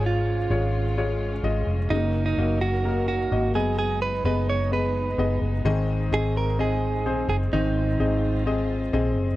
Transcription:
<<
  \new Staff \with { instrumentName = "Clean electric guitar" } { \time 4/4 \key aes \mixolydian \tempo 4 = 128 f'2 r2 | ees'8. ees'8. ges'4 ges'4 aes'8 | aes'8 ces''8 ces''8 des''8 ces''4. r8 | r4 aes'8 bes'8 aes'4. aes'8 |
ees'2 r2 | }
  \new Staff \with { instrumentName = "Grand piano" } { \time 4/4 \key aes \mixolydian <aes f' des''>8 r8 <aes f' des''>8 r8 <aes f' des''>8 r8 <aes f' ees''>8 r8 | <aes bes ges' ees''>8 r8 <bes ges' ees''>8 r8 <bes ges' bes'>8 r8 <bes ges' ees''>8 <ces' aes' ees''>8~ | <ces' aes' ees''>8 r8 <ces' aes' ees''>8 r8 <ces' aes' ees''>8 r8 <ces' aes' ees''>8 r8 | <c' aes' ees''>8 r8 <c' aes' ees''>8 r8 <c' aes' ees''>8 r8 <c' aes' c''>8 r8 |
<c' aes' ees''>8 r8 <c' aes' ees''>8 r8 <c' aes' ees''>8 r8 <c' aes' ees''>8 r8 | }
  \new Staff \with { instrumentName = "Grand piano" } { \clef bass \time 4/4 \key aes \mixolydian aes,4 r2. | des4. r2 ges8~ | ges4 r2. | <aes, ees>4. r2 r8 |
<aes, ees>4. r2 r8 | }
  \new Staff \with { instrumentName = "String section" } { \time 4/4 \key aes \mixolydian << { <des' f'>1 | <ges ees' bes'>2.~ <ges ees' bes'>8 ces'8~ | ces'1 | c'1 |
f'1 | } \\ { aes1 | r2. r8 aes8~ | aes1~ | aes1~ |
aes1 | } >> }
  \new Staff \with { instrumentName = "Fingered electric bass" } { \clef bass \time 4/4 \key aes \mixolydian aes,,4 aes,,2 aes,,8 f,,8 | ges,,4 ges,,2 aes,,8 ges,,8~ | ges,,4 ges,,2 ges,,8 ges,,8 | aes,,4 aes,,2 bes,,8 ges,,8 |
aes,,4 aes,,2 bes,,8 ges,,8 | }
>>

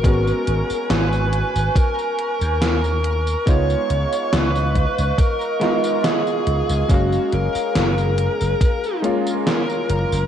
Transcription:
<<
  \new Staff \with { instrumentName = "Ambient pad" } { \time 4/4 \key gis \dorian \tempo 4 = 70 << { <gis'' cis'''>1 | <dis'' cis'''>1 | <gis' ais''>1 | } \\ { r1 | eis''1~ | eis''1 | } >> }
  \new Staff \with { instrumentName = "Lead electric guitar" } { \time 4/4 \key gis \dorian ais'4 b'4 ais'4 ais'4 | cis''4 b'4 ais'4 gis'4 | fis'8 ais'2 r8 ais'4 | }
  \new Staff \with { instrumentName = "Electric grand piano" } { \time 4/4 \key gis \dorian <gis b cis' fis'>2~ <gis b cis' fis'>8 r4. | <gis b dis' eis'>2~ <gis b dis' eis'>8 <gis b dis' eis'>4. | <gis ais cis' eis''>2~ <gis ais cis' eis''>8 <gis ais cis' eis'>4. | }
  \new Staff \with { instrumentName = "Slap bass" } { \clef bass \time 4/4 \key gis \dorian gis,,16 r16 gis,,16 r16 gis,,8 r16 gis,,16 r8. dis,4 r16 | cis,16 r16 cis,16 r16 cis,8 r16 cis,16 r4. cis,16 cis,16 | fis,,16 r16 fis,,16 r16 fis,,8 r16 fis,,16 r4. fis,,16 fis,,16 | }
  \new DrumStaff \with { instrumentName = "Drums" } \drummode { \time 4/4 <hh bd tamb>16 tamb16 hh16 tamb16 <hh sn tamb>16 tamb16 hh16 tamb16 <hh bd tamb>16 tamb16 hh16 tamb16 <hh sn tamb>16 tamb16 hh16 tamb16 | <hh bd tamb>16 tamb16 hh16 tamb16 <hh sn tamb>16 tamb16 <hh bd>16 tamb16 <hh bd tamb>16 tamb16 <hh sn>16 tamb16 <hh sn tamb>16 tamb16 hh16 tamb16 | <hh bd tamb>16 tamb16 hh16 tamb16 <hh sn tamb>16 tamb16 hh16 tamb16 <hh bd tamb>16 tamb16 hh16 tamb16 <hh sn tamb>16 tamb16 hh16 tamb16 | }
>>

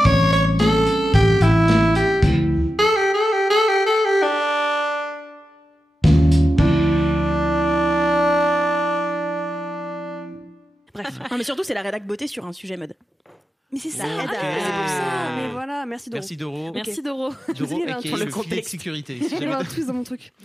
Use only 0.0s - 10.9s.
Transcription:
<<
  \new Staff \with { instrumentName = "Tenor saxophone" } { \time 4/4 \key d \minor \tempo 4 = 110 cis''8 cis''8 a'4 g'8 e'4 g'8 | r4 \tuplet 3/2 { a'8 g'8 a'8 g'8 a'8 g'8 a'8 g'8 d'8~ } | d'4. r2 r8 | d'1~ |
d'1 | }
  \new Staff \with { instrumentName = "Tine electric piano" } { \time 4/4 \key d \minor <g bis cis'>1 | <f c' e'>4 r2. | r2. <g des' f'>4 | <f c' e'>1~ |
<f c' e'>1 | }
  \new Staff \with { instrumentName = "Fingered electric bass" } { \clef bass \time 4/4 \key d \minor a,,2 a,,8 a,,4. | d,4 r2. | r2. ees,4 | d,1~ |
d,1 | }
  \new DrumStaff \with { instrumentName = "Drums" } \drummode { \time 4/4 <hh bd>8 hh8 <hh sn>8 hh8 <hh bd>8 hh8 <hh sn>8 hh8 | <cymc hh bd>4 r4 r4 r4 | r4 r4 r4 <hh bd sn>8 hh8 | <cymc bd>4 r4 r4 r4 |
r4 r4 r4 r4 | }
>>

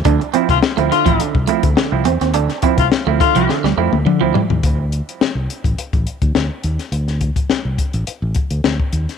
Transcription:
<<
  \new Staff \with { instrumentName = "Tenor saxophone" } { \time 4/4 \key d \minor \tempo 4 = 105 r8. f'16 r8 f'8. r4. r16 | r8. f'16 r8 f'8. r4. r16 | r1 | r1 | }
  \new Staff \with { instrumentName = "Clav" } { \time 4/4 \key d \minor r8 <f c' e'>16 <c' e'>16 r16 <f c' e'>16 r16 <f c' e'>16 r8 <f c' e'>16 <c' e'>16 r16 <f c' e'>16 <c' e'>16 r16 | r8 <f c' e'>16 <c' e'>16 r16 <f c' e'>16 r16 <f c' e'>16 r8 <f c' e'>16 <c' e'>16 r16 <f c' e'>16 <c' e'>16 r16 | r1 | r1 | }
  \new Staff \with { instrumentName = "Clav" } { \clef bass \time 4/4 \key d \minor d8 r4 d8 d8 r8 d8 r8 | d8 r4 d8 d8 r8 d8 r8 | r1 | r1 | }
  \new Staff \with { instrumentName = "Clean electric guitar" } { \time 4/4 \key d \minor d'16 r16 c'16 r8 a16 r16 f16 r8 a16 r8. c'16 c'16 | d'16 r16 c'16 r8 a16 r16 f16 r16 g16 a16 r8 f16 g16 r16 | r1 | r1 | }
  \new Staff \with { instrumentName = "Fingered electric bass" } { \clef bass \time 4/4 \key d \minor d,16 r8 c,16 r16 d,16 r16 a,,16 r16 c,16 r16 d,16 r16 c,16 e,16 ees,16 | d,16 r8 c,16 r16 d,16 r16 c,16 r16 d,16 f,16 d,16 d16 d,16 r16 ees,16 | d,8. r8 c,16 r16 a,,16 r16 a,,16 r16 d,16 d,16 r16 ees,16 r16 | d,8. r8 c,16 r16 a,,16 r16 a,,16 r16 d,16 d,16 r16 ees,16 r16 | }
  \new DrumStaff \with { instrumentName = "Drums" } \drummode { \time 4/4 <hh bd>16 hh16 hh16 <hh bd>16 sn16 hh16 hh16 <hh bd>16 hh16 bd16 hh16 <hh bd>16 sn8 hh16 <hh sn>16 | hh16 <hh sn>16 <hh bd>16 <hh bd>16 sn8 <hh bd>16 hh16 sn16 sn8 tommh16 toml8 tomfh16 tomfh16 | <hh bd>8 hh16 hh16 sn8 hh16 <hh bd>16 hh16 <hh bd>16 hh16 <hh bd>16 sn8 hh16 <hh sn>16 | hh16 <hh sn>16 <hh bd>16 <hh bd>16 sn8 <hh bd>16 hh16 hh8 <hh bd>16 hh16 sn16 bd16 hh16 <hh sn>16 | }
>>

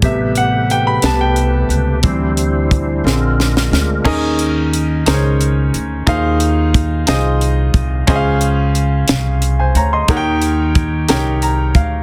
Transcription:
<<
  \new Staff \with { instrumentName = "Grand piano" } { \time 6/8 \key a \dorian \tempo 4. = 60 << { e''8 fis''8 g''16 b''16 a''16 g''4~ g''16~ | g''4~ g''16 r4. r16 | \key ees \mixolydian r2. | r2. |
r2 r16 <c'' aes''>16 <des'' bes''>16 <ees'' c'''>16~ | <ees'' c'''>16 r4. r16 bes''8 f''8 | } \\ { r2. | r2. | <des' ees' aes' bes' ees''>4 r8 <des' ees' aes' bes' c'' des''>4 r8 | <ees' f' aes' c'' f''>4 r8 <ees' f' aes' c'' ees''>4 r8 |
<des' f' aes' c'' ees'' f''>4 r2 | <ees' g' bes' des'' ges'' g''>4 r8 <ees' g' bes' des'' g''>4 r8 | } >> }
  \new Staff \with { instrumentName = "Grand piano" } { \clef bass \time 6/8 \key a \dorian <c g b>4. <c g b>8 r4 | <e g c'>4. <d aes c'>4. | \key ees \mixolydian ees4. r4. | ees4. r4. |
des4. r4. | ees4. r4. | }
  \new Staff \with { instrumentName = "Tonewheel organ" } { \time 6/8 \key a \dorian <c a g' b'>2. | <g d' e' c''>4. <aes cis' d' f' bes'>4. | \key ees \mixolydian r2. | r2. |
r2. | r2. | }
  \new Staff \with { instrumentName = "Upright bass" } { \clef bass \time 6/8 \key a \dorian a,,4. c,4 cis,8 | d,4. bes,,4 d,8 | \key ees \mixolydian ees,4. des,4 d,8 | ees,4. c,4 c,8 |
des,4. c,4 d,8 | ees,4. c,4 d,8 | }
  \new DrumStaff \with { instrumentName = "Drums" } \drummode { \time 6/8 <hh bd>8 hh8 hh8 <hh sn>8 hh8 hh8 | <hh bd>8 hh8 <hh bd>8 sn8 sn16 sn16 sn8 | <cymc bd>8 hh8 hh8 <hh sn>8 hh8 hh8 | <hh bd>8 hh8 <hh bd>8 <hh sn>8 hh8 <hh bd>8 |
<hh bd>8 hh8 hh8 <hh sn>8 hh8 hh8 | <hh bd>8 hh8 <hh bd>8 <hh sn>8 hh8 <hh bd>8 | }
>>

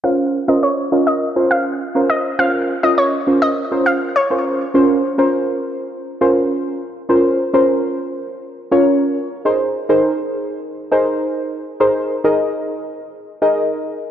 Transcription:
<<
  \new Staff \with { instrumentName = "Synth pluck" } { \time 4/4 \key bes \minor \tempo 4 = 102 f''16 r8 ees''16 des''16 r8 ees''8 r16 f''16 r8. ees''16 r16 | f''16 r8 ees''16 des''16 r8 ees''8 r16 f''16 r16 des''8. r16 | r1 | r1 |
r1 | r1 | }
  \new Staff \with { instrumentName = "Synth stab" } { \time 4/4 \key bes \minor <des' f' bes' c''>8 r16 <des' f' bes' c''>8 r16 <des' f' bes' ees''>8 r16 <des' f' bes' c''>8. r16 <des' f' bes' c''>8 r16 | <des' f' bes' c''>8 r16 <des' f' bes' ees''>8 r16 <des' f' bes' c''>8 r16 <des' f' bes' c''>8. r16 <des' f' bes' c''>8 r16 | <des' f' bes' c''>8 r16 <des' f' bes' c''>4~ <des' f' bes' c''>16 r8 <des' f' bes' c''>4~ <des' f' bes' c''>16 r16 | <des' f' bes' c''>8 r16 <des' f' bes' c''>4. r8 <des' f' bes' des''>4 r16 |
<ees' aes' bes' c''>8 r16 <ees' aes' bes' c''>4~ <ees' aes' bes' c''>16 r8 <ees' aes' bes' c''>4~ <ees' aes' bes' c''>16 r16 | <ees' aes' bes' c''>8 r16 <ees' aes' bes' ees''>4. r8 <ees' aes' bes' ees''>4 r16 | }
>>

